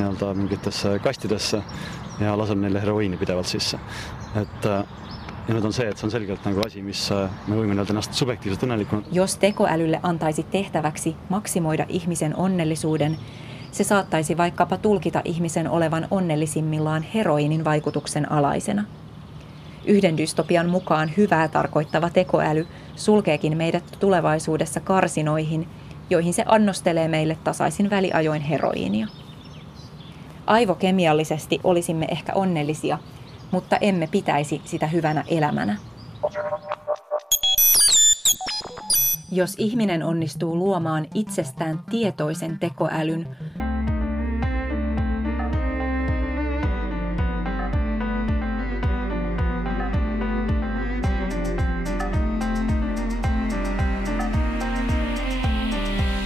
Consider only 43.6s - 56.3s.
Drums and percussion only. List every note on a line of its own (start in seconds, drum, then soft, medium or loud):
43.88 kick medium
44.43 kick medium
44.98 kick medium
45.39 low woodblock medium
45.53 kick medium
46.08 kick loud
46.63 kick medium
47.18 kick medium
47.59 low woodblock medium
47.73 kick loud
48.29 kick loud
48.84 kick loud
49.39 kick medium
49.80 low woodblock medium
49.94 kick loud
50.49 kick loud
51.03 kick loud
51.03 shaker soft
51.31 shaker medium
51.45 shaker medium
51.59 kick medium
51.59 shaker soft
51.86 shaker medium
52.00 low woodblock medium
52.00 shaker medium
52.14 kick loud
52.14 shaker soft
52.41 shaker medium
52.55 shaker medium
52.69 kick loud
52.69 shaker soft
52.97 shaker medium
53.10 shaker medium
53.23 kick loud
53.23 shaker soft
53.50 shaker medium
53.65 shaker medium
53.79 kick medium
53.79 shaker soft
54.05 shaker medium
54.19 low woodblock medium
54.19 shaker medium
54.33 kick loud
54.33 shaker soft
54.60 shaker medium
54.76 shaker soft
54.89 kick medium
54.89 shaker medium
55.16 shaker medium
55.30 shaker medium
55.43 kick loud
55.43 shaker soft
55.71 shaker medium
55.85 shaker medium
55.99 kick medium
55.99 shaker soft